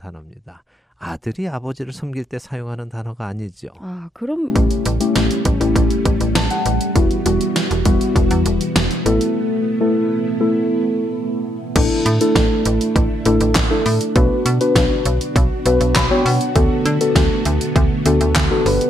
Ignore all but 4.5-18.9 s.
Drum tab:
CC |----------------|----------------|----------------|x---------------|
HH |xxxxxxxxxxxxxxxx|xxxxxxxxxxxxxxxx|----------------|x-xxx-xxx-xxx-ox|
CP |----------------|----------------|----------------|------------x---|
SD |----o-------o---|----o-------o---|----------------|----o-------o---|
BD |o-----o-o-o-----|o-----o-o-------|----------------|o---o---o---o---|

CC |----------------|----------------|
HH |x-xxx-xxx-xxx-ox|x-xxx-xxx-xxx-ox|
CP |------------x---|------------x---|
SD |----o-------o---|----o-------o---|
BD |o---o---o---o---|o---o---o---o---|